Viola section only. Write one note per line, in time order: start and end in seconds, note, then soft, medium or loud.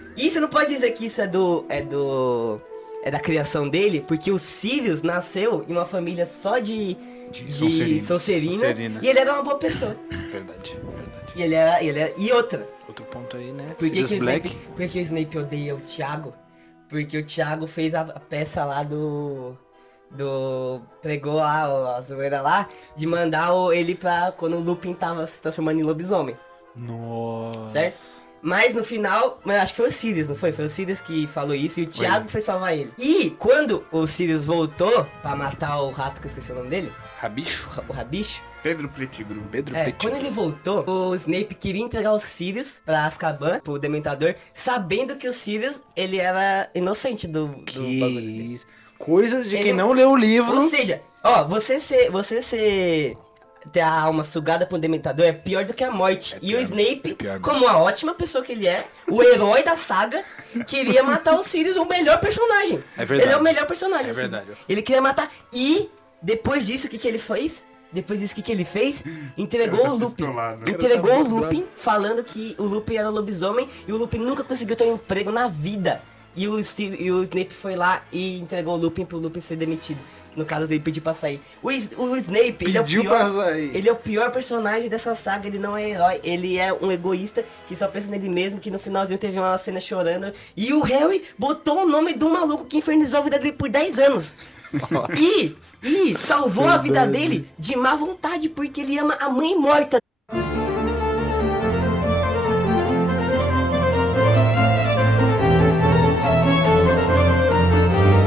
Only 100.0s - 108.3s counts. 100.33 100.41 A3 medium
100.55 100.63 A3 medium
100.77 100.85 A3 medium
100.98 101.06 A3 medium
101.19 101.27 A3 medium
101.40 101.48 A3 medium
101.61 101.69 A3 medium
101.83 101.91 A3 medium
102.04 102.12 A3 medium
102.24 102.32 A3 medium
102.46 102.54 A3 medium
102.67 102.75 A3 medium
102.88 102.96 C4 medium
103.09 103.17 C4 medium
103.31 103.39 C4 medium
103.52 103.60 C4 medium
103.73 103.81 C4 medium
103.94 104.02 C4 medium
104.15 104.23 C4 medium
104.35 104.43 C4 medium
104.57 104.65 C4 medium
104.78 104.86 C4 medium
104.98 105.06 C4 medium
105.19 105.27 C4 medium
105.39 105.47 C#4 medium
105.61 105.69 C#4 medium
105.82 105.90 C#4 medium
106.03 106.11 C#4 medium
106.24 106.32 C#4 medium
106.45 106.53 C#4 medium
106.66 106.74 D4 medium
106.87 106.95 D4 medium
107.08 107.16 D4 medium
107.28 107.36 D4 medium
107.50 107.58 D4 medium
107.71 107.79 D4 medium
107.93 108.26 D#4 medium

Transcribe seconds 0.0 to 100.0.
E você não pode dizer que isso é do, é do, é da criação dele, porque o Sirius nasceu em uma família só de De de Sonserina. Sonserina, Sonserina. e ele era uma boa pessoa. Verdade, verdade. E ele era, ele era, e outra, Outro ponto aí, né? por que, que, o. Snape, por que o Snape odeia o Thiago? Porque o Thiago fez a, a peça lá do do pregou lá a zoeira lá de mandar o, ele pra quando o Lupin tava se transformando em lobisomem, Nossa. certo? Mas no final, mas acho que foi o Sirius, não foi? Foi o Sirius que falou isso e o Thiago foi salvar ele. E quando o Sirius voltou pra matar o rato, que eu esqueci o nome dele, Rabicho? o, ra- o Rabicho, Pedro Pretigru. Pedro É, quando ele voltou, o Snape queria entregar os Sirius pra Azkaban, pro Dementador, sabendo que o Sirius, ele era inocente do, do Que bagulho dele. Coisas de Ele quem não- não leu o livro. Ou seja, ó, você ser, você ser, ter a alma sugada por um Dementador é pior do que a morte. É e o Snape, é como a ótima pessoa que ele é, o herói da saga, queria matar o Sirius, o melhor personagem. É verdade. Ele é o melhor personagem. É verdade. Ele queria matar e, depois disso, o que, que ele fez? Depois disso, o que, que ele fez? Entregou o Lupin. Entregou o Lupin, falando que o Lupin era lobisomem e o Lupin nunca conseguiu ter um emprego na vida. E o, e o Snape foi lá e entregou o Lupin pro Lupin ser demitido. No caso, ele pediu pra sair. O, o Snape, ele é o pior. Ele é o pior personagem dessa saga, ele não é herói, ele é um egoísta que só pensa nele mesmo, que no finalzinho teve uma cena chorando. E o Harry botou o nome um maluco que infernizou a vida dele por 10 anos. e, e salvou a vida dele de má vontade, porque ele ama a mãe morta